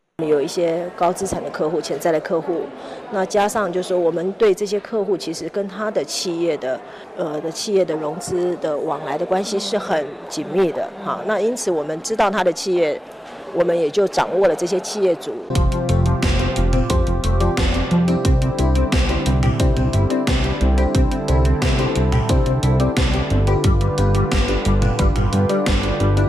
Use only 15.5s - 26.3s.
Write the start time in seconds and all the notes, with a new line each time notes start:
Already playing: C3 F3 G3 C4 F4 G4 C5
15.55 F1 F3, kick, closed hi-hat
15.72 F3, closed hi-hat
15.89 F1 A3 C4 F4 G4 C5, closed hi-hat
16.06 F3, closed hi-hat
16.23 F1 F3, kick, snare, closed hi-hat
16.39 C4 F4 G4 C5, closed hi-hat
16.56 F1 F3, closed hi-hat
16.73 C4, closed hi-hat, mid tom
16.90 F1 F3 C4 F4 G4 C5, kick, closed hi-hat
17.07 F1 F3, closed hi-hat
17.24 F1 A3, closed hi-hat
17.40 F3 C4 F4 G4 D5, closed hi-hat
17.57 F1 F3, kick, snare, closed hi-hat
17.74 C4, closed hi-hat
17.91 F2 F3, closed hi-hat
18.08 C4 D4 E4 G4 C5, closed hi-hat
18.25 C2 D3 C4 E4, kick, closed hi-hat
18.42 C4, closed hi-hat
18.58 C2 D4 E4 G4 C5, closed hi-hat
18.75 C4, closed hi-hat
18.92 C2 C4, kick, snare, closed hi-hat
19.09 D4 E4 G4 C5, closed hi-hat
19.26 C2 C4, closed hi-hat
19.43 G4, closed hi-hat, mid tom
19.60 C2 C4 D4 E4 G4 C5, kick, closed hi-hat
19.76 C2 C4, closed hi-hat, mid tom
19.93 G1 E4, closed hi-hat
20.10 C4 D4 E4 G4 D5, closed hi-hat
20.27 C2 C4, kick, snare, closed hi-hat
20.44 G4, closed hi-hat
20.61 C2 C4, closed hi-hat
20.78 D4 E4 G4 C5, closed hi-hat
20.95 C2 C4 A4, kick, closed hi-hat
21.11 C4, closed hi-hat
21.28 C2 D4 E4 G4 C5, closed hi-hat
21.45 C4, closed hi-hat
21.62 C2 C4, kick, snare, closed hi-hat
21.79 D4 E4 G4 C5, closed hi-hat
21.96 C2 C4, closed hi-hat
22.12 G4, closed hi-hat, mid tom
22.29 C2 C4 D4 E4 G4 C5, kick, closed hi-hat
22.46 C2 C4, closed hi-hat
22.63 C2 E4, closed hi-hat
22.80 C4 D4 E4 G4 D5, closed hi-hat
22.97 C2 C4, kick, snare, closed hi-hat
23.14 G4, closed hi-hat
23.30 G1 C4, closed hi-hat
23.47 D4 F4 G4 B4, closed hi-hat
23.64 G1 G3 F4 G4 B4, kick, closed hi-hat
23.81 G3, closed hi-hat
23.98 G1 B3 D4 F4 G4 B4, closed hi-hat
24.15 G3, closed hi-hat
24.32 G1 G3, kick, snare, closed hi-hat
24.48 D4 F4 G4 B4, closed hi-hat
24.65 G1 G3, closed hi-hat
24.82 D4, closed hi-hat, mid tom
24.99 G1 G3 D4 F4 G4 B4, kick, closed hi-hat
25.16 G1 G3, closed hi-hat, mid tom
25.33 G2 B3, closed hi-hat
25.49 G3 D4 F4 G4 D5, closed hi-hat
25.66 G1 G3, kick, snare, closed hi-hat
25.83 D4, closed hi-hat
26.00 G1 G3, closed hi-hat
26.17 D4 E4 G4 B4, closed hi-hat